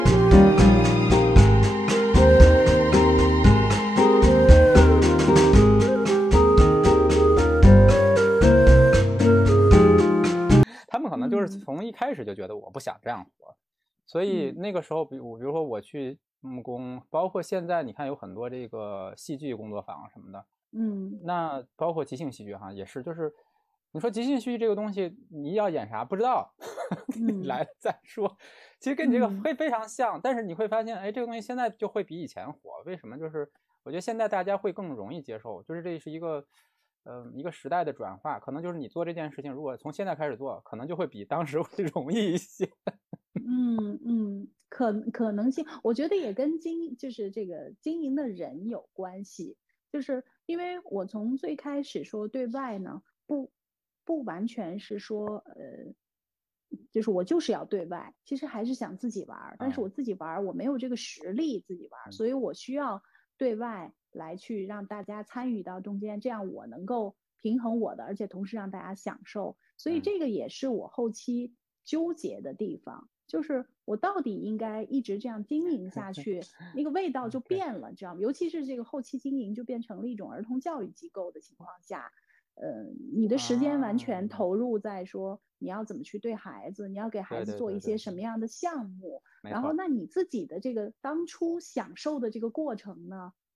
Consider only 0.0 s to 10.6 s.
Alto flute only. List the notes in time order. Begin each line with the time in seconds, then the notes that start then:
0.08 G4
1.90 A#4
2.16 C5
3.99 G#4
4.26 C5
5.03 F4
5.30 G4
5.55 G#4
5.82 A#4
5.88 C5
5.96 A#4
6.08 G4
6.33 G#4
7.14 G#4
7.39 A#4
7.65 C5
7.90 C#5
8.17 A#4
8.43 C5
9.23 A#4
9.49 G#4
10.00 F4
10.53 G4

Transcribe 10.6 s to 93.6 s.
他们可能就是从一开始就觉得我不想这样活，所以那个时候比我比如说我去木工，包括现在你看有很多这个戏剧工作坊什么的。嗯，那包括即兴戏剧哈，也是，就是你说即兴戏剧这个东西，你要演啥不知道，来再说。其实跟你这个非非常像，但是你会发现，哎，这个东西现在就会比以前火。为什么？就是我觉得现在大家会更容易接受，就是这是一个，呃，一个时代的转化。可能就是你做这件事情，如果从现在开始做，可能就会比当时会 容易一些。嗯嗯，可可能性，我觉得也跟经就是这个经营的人有关系。就是因为我从最开始说对外呢，不不完全是说呃，就是我就是要对外，其实还是想自己玩，但是我自己玩我没有这个实力自己玩，所以我需要对外来去让大家参与到中间，这样我能够平衡我的，而且同时让大家享受，所以这个也是我后期纠结的地方。就是我到底应该一直这样经营下 去，那个味道就 变了，知道吗？尤其是这个后期经营就变成了一种儿童教育机构的情况下，呃，你的时间完全投入在说你要怎么去对孩子，你要给孩子做一些什么样的项目，然后那你自己的这个当初享受的这个过程呢，